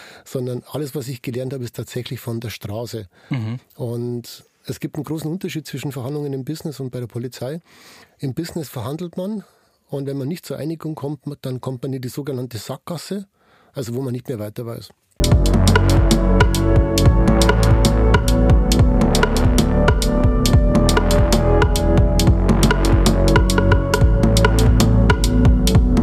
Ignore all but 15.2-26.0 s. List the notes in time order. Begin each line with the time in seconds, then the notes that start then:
Already playing: F#3
15.24 closed hi-hat
15.32 F#1 E4 A4 C#5, kick
15.46 closed hi-hat
15.54 low bongo
15.68 closed hi-hat, low bongo
15.76 cross-stick
15.90 closed hi-hat
15.97 kick
16.11 closed hi-hat, low bongo
16.40 kick, cross-stick
16.55 closed hi-hat
16.76 kick
16.98 closed hi-hat
17.06 A1 B3, kick
17.28 low bongo
17.42 closed hi-hat
17.49 cross-stick
17.63 closed hi-hat
17.71 kick
17.85 closed hi-hat, low bongo
18.14 kick, cross-stick
18.28 closed hi-hat
18.50 kick
18.72 closed hi-hat
18.79 D1 D5, kick
19.01 low bongo
19.15 closed hi-hat
19.23 cross-stick
19.37 closed hi-hat
19.45 kick
19.58 closed hi-hat, low bongo
19.88 kick, cross-stick
20.02 closed hi-hat
20.24 kick
20.46 closed hi-hat
20.53 E1 F#3 E4 G#4, kick
20.75 low bongo
20.89 closed hi-hat
20.97 cross-stick
21.11 closed hi-hat
21.19 kick
21.32 closed hi-hat, low bongo
21.62 kick, cross-stick
21.76 closed hi-hat
21.98 kick
22.19 closed hi-hat
22.27 F#1 A4 C#5, kick
22.49 low bongo
22.63 closed hi-hat, low bongo
22.71 cross-stick
22.85 closed hi-hat
22.92 kick
23.06 closed hi-hat, low bongo
23.28 closed hi-hat
23.36 kick, cross-stick
23.50 closed hi-hat
23.58 cross-stick
23.72 kick, cross-stick
23.94 cross-stick, closed hi-hat
24.01 A1 B3, kick
24.23 low bongo
24.37 closed hi-hat
24.45 cross-stick
24.59 closed hi-hat
24.66 kick
24.80 closed hi-hat, low bongo
25.10 kick, cross-stick
25.24 closed hi-hat
25.45 kick
25.67 closed hi-hat
25.75 D1 D5, kick
25.97 low bongo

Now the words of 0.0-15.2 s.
sondern alles, was ich gelernt habe, ist tatsächlich von der Straße. Mhm. Und es gibt einen großen Unterschied zwischen Verhandlungen im Business und bei der Polizei. Im Business verhandelt man und wenn man nicht zur Einigung kommt, dann kommt man in die sogenannte Sackgasse, also wo man nicht mehr weiter weiß.